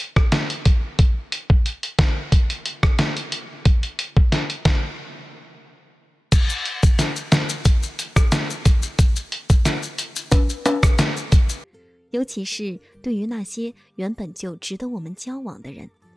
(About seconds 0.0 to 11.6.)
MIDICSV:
0, 0, Header, 1, 2, 480
1, 0, Start_track
1, 0, Tempo, 666667
1, 711, Time_signature, 4, 2, 24, 8
1, 8380, End_track
2, 0, Start_track
2, 0, Title_t, "Drums"
2, 117, Note_on_c, 9, 36, 94
2, 119, Note_on_c, 9, 37, 92
2, 189, Note_off_c, 9, 36, 0
2, 191, Note_off_c, 9, 37, 0
2, 230, Note_on_c, 9, 42, 74
2, 232, Note_on_c, 9, 38, 126
2, 302, Note_off_c, 9, 42, 0
2, 304, Note_off_c, 9, 38, 0
2, 360, Note_on_c, 9, 42, 58
2, 432, Note_off_c, 9, 42, 0
2, 471, Note_on_c, 9, 42, 74
2, 473, Note_on_c, 9, 36, 87
2, 543, Note_off_c, 9, 42, 0
2, 545, Note_off_c, 9, 36, 0
2, 711, Note_on_c, 9, 42, 65
2, 712, Note_on_c, 9, 36, 108
2, 783, Note_off_c, 9, 42, 0
2, 784, Note_off_c, 9, 36, 0
2, 952, Note_on_c, 9, 42, 67
2, 1024, Note_off_c, 9, 42, 0
2, 1079, Note_on_c, 9, 36, 107
2, 1151, Note_off_c, 9, 36, 0
2, 1194, Note_on_c, 9, 42, 57
2, 1266, Note_off_c, 9, 42, 0
2, 1319, Note_on_c, 9, 42, 49
2, 1391, Note_off_c, 9, 42, 0
2, 1429, Note_on_c, 9, 42, 66
2, 1430, Note_on_c, 9, 36, 98
2, 1432, Note_on_c, 9, 38, 107
2, 1501, Note_off_c, 9, 42, 0
2, 1502, Note_off_c, 9, 36, 0
2, 1504, Note_off_c, 9, 38, 0
2, 1671, Note_on_c, 9, 36, 96
2, 1672, Note_on_c, 9, 42, 81
2, 1743, Note_off_c, 9, 36, 0
2, 1744, Note_off_c, 9, 42, 0
2, 1799, Note_on_c, 9, 42, 52
2, 1871, Note_off_c, 9, 42, 0
2, 1912, Note_on_c, 9, 42, 64
2, 1984, Note_off_c, 9, 42, 0
2, 2038, Note_on_c, 9, 36, 95
2, 2039, Note_on_c, 9, 37, 95
2, 2110, Note_off_c, 9, 36, 0
2, 2111, Note_off_c, 9, 37, 0
2, 2150, Note_on_c, 9, 42, 71
2, 2152, Note_on_c, 9, 38, 118
2, 2222, Note_off_c, 9, 42, 0
2, 2224, Note_off_c, 9, 38, 0
2, 2280, Note_on_c, 9, 42, 59
2, 2352, Note_off_c, 9, 42, 0
2, 2391, Note_on_c, 9, 42, 74
2, 2463, Note_off_c, 9, 42, 0
2, 2631, Note_on_c, 9, 42, 63
2, 2632, Note_on_c, 9, 36, 111
2, 2703, Note_off_c, 9, 42, 0
2, 2704, Note_off_c, 9, 36, 0
2, 2758, Note_on_c, 9, 42, 40
2, 2830, Note_off_c, 9, 42, 0
2, 2872, Note_on_c, 9, 42, 70
2, 2944, Note_off_c, 9, 42, 0
2, 2999, Note_on_c, 9, 36, 108
2, 3071, Note_off_c, 9, 36, 0
2, 3112, Note_on_c, 9, 38, 63
2, 3113, Note_on_c, 9, 42, 58
2, 3184, Note_off_c, 9, 38, 0
2, 3185, Note_off_c, 9, 42, 0
2, 3238, Note_on_c, 9, 42, 49
2, 3310, Note_off_c, 9, 42, 0
2, 3349, Note_on_c, 9, 42, 64
2, 3350, Note_on_c, 9, 36, 94
2, 3352, Note_on_c, 9, 38, 108
2, 3421, Note_off_c, 9, 42, 0
2, 3422, Note_off_c, 9, 36, 0
2, 3424, Note_off_c, 9, 38, 0
2, 4551, Note_on_c, 9, 42, 66
2, 4551, Note_on_c, 9, 49, 99
2, 4552, Note_on_c, 9, 36, 115
2, 4554, Note_on_c, 9, 82, 86
2, 4623, Note_off_c, 9, 42, 0
2, 4623, Note_off_c, 9, 49, 0
2, 4624, Note_off_c, 9, 36, 0
2, 4626, Note_off_c, 9, 82, 0
2, 4677, Note_on_c, 9, 82, 61
2, 4749, Note_off_c, 9, 82, 0
2, 4791, Note_on_c, 9, 42, 52
2, 4863, Note_off_c, 9, 42, 0
2, 4918, Note_on_c, 9, 82, 67
2, 4919, Note_on_c, 9, 36, 115
2, 4990, Note_off_c, 9, 82, 0
2, 4991, Note_off_c, 9, 36, 0
2, 5031, Note_on_c, 9, 38, 66
2, 5031, Note_on_c, 9, 82, 70
2, 5033, Note_on_c, 9, 42, 58
2, 5103, Note_off_c, 9, 38, 0
2, 5103, Note_off_c, 9, 82, 0
2, 5105, Note_off_c, 9, 42, 0
2, 5156, Note_on_c, 9, 82, 55
2, 5228, Note_off_c, 9, 82, 0
2, 5269, Note_on_c, 9, 42, 49
2, 5271, Note_on_c, 9, 38, 114
2, 5271, Note_on_c, 9, 82, 58
2, 5341, Note_off_c, 9, 42, 0
2, 5343, Note_off_c, 9, 38, 0
2, 5343, Note_off_c, 9, 82, 0
2, 5396, Note_on_c, 9, 82, 82
2, 5468, Note_off_c, 9, 82, 0
2, 5508, Note_on_c, 9, 82, 77
2, 5511, Note_on_c, 9, 36, 101
2, 5512, Note_on_c, 9, 42, 86
2, 5580, Note_off_c, 9, 82, 0
2, 5583, Note_off_c, 9, 36, 0
2, 5584, Note_off_c, 9, 42, 0
2, 5637, Note_on_c, 9, 82, 51
2, 5709, Note_off_c, 9, 82, 0
2, 5752, Note_on_c, 9, 42, 47
2, 5753, Note_on_c, 9, 82, 58
2, 5824, Note_off_c, 9, 42, 0
2, 5825, Note_off_c, 9, 82, 0
2, 5877, Note_on_c, 9, 36, 99
2, 5878, Note_on_c, 9, 82, 78
2, 5879, Note_on_c, 9, 37, 101
2, 5949, Note_off_c, 9, 36, 0
2, 5950, Note_off_c, 9, 82, 0
2, 5951, Note_off_c, 9, 37, 0
2, 5990, Note_on_c, 9, 42, 80
2, 5990, Note_on_c, 9, 82, 78
2, 5991, Note_on_c, 9, 38, 127
2, 6062, Note_off_c, 9, 42, 0
2, 6062, Note_off_c, 9, 82, 0
2, 6063, Note_off_c, 9, 38, 0
2, 6122, Note_on_c, 9, 82, 60
2, 6194, Note_off_c, 9, 82, 0
2, 6231, Note_on_c, 9, 42, 56
2, 6231, Note_on_c, 9, 82, 54
2, 6232, Note_on_c, 9, 36, 96
2, 6303, Note_off_c, 9, 42, 0
2, 6303, Note_off_c, 9, 82, 0
2, 6304, Note_off_c, 9, 36, 0
2, 6355, Note_on_c, 9, 82, 72
2, 6427, Note_off_c, 9, 82, 0
2, 6470, Note_on_c, 9, 42, 68
2, 6471, Note_on_c, 9, 36, 118
2, 6474, Note_on_c, 9, 82, 88
2, 6542, Note_off_c, 9, 42, 0
2, 6543, Note_off_c, 9, 36, 0
2, 6546, Note_off_c, 9, 82, 0
2, 6597, Note_on_c, 9, 82, 59
2, 6669, Note_off_c, 9, 82, 0
2, 6711, Note_on_c, 9, 42, 52
2, 6783, Note_off_c, 9, 42, 0
2, 6838, Note_on_c, 9, 82, 68
2, 6839, Note_on_c, 9, 36, 109
2, 6910, Note_off_c, 9, 82, 0
2, 6911, Note_off_c, 9, 36, 0
2, 6951, Note_on_c, 9, 38, 67
2, 6951, Note_on_c, 9, 82, 73
2, 6953, Note_on_c, 9, 42, 60
2, 7023, Note_off_c, 9, 38, 0
2, 7023, Note_off_c, 9, 82, 0
2, 7025, Note_off_c, 9, 42, 0
2, 7076, Note_on_c, 9, 82, 54
2, 7148, Note_off_c, 9, 82, 0
2, 7189, Note_on_c, 9, 42, 52
2, 7190, Note_on_c, 9, 82, 59
2, 7261, Note_off_c, 9, 42, 0
2, 7262, Note_off_c, 9, 82, 0
2, 7315, Note_on_c, 9, 82, 84
2, 7387, Note_off_c, 9, 82, 0
2, 7427, Note_on_c, 9, 65, 54
2, 7427, Note_on_c, 9, 82, 76
2, 7431, Note_on_c, 9, 36, 101
2, 7432, Note_on_c, 9, 42, 82
2, 7499, Note_off_c, 9, 65, 0
2, 7499, Note_off_c, 9, 82, 0
2, 7503, Note_off_c, 9, 36, 0
2, 7504, Note_off_c, 9, 42, 0
2, 7557, Note_on_c, 9, 82, 52
2, 7629, Note_off_c, 9, 82, 0
2, 7672, Note_on_c, 9, 42, 47
2, 7672, Note_on_c, 9, 65, 81
2, 7672, Note_on_c, 9, 82, 56
2, 7744, Note_off_c, 9, 42, 0
2, 7744, Note_off_c, 9, 65, 0
2, 7744, Note_off_c, 9, 82, 0
2, 7797, Note_on_c, 9, 36, 101
2, 7798, Note_on_c, 9, 82, 77
2, 7799, Note_on_c, 9, 37, 106
2, 7869, Note_off_c, 9, 36, 0
2, 7870, Note_off_c, 9, 82, 0
2, 7871, Note_off_c, 9, 37, 0
2, 7909, Note_on_c, 9, 82, 76
2, 7910, Note_on_c, 9, 42, 78
2, 7911, Note_on_c, 9, 38, 127
2, 7981, Note_off_c, 9, 82, 0
2, 7982, Note_off_c, 9, 42, 0
2, 7983, Note_off_c, 9, 38, 0
2, 8041, Note_on_c, 9, 82, 58
2, 8113, Note_off_c, 9, 82, 0
2, 8150, Note_on_c, 9, 82, 52
2, 8151, Note_on_c, 9, 42, 57
2, 8152, Note_on_c, 9, 36, 96
2, 8222, Note_off_c, 9, 82, 0
2, 8223, Note_off_c, 9, 42, 0
2, 8224, Note_off_c, 9, 36, 0
2, 8275, Note_on_c, 9, 82, 74
2, 8347, Note_off_c, 9, 82, 0
2, 8380, End_track
0, 0, End_of_file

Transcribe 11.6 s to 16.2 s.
尤其是对于那些原本就值得我们交往的人，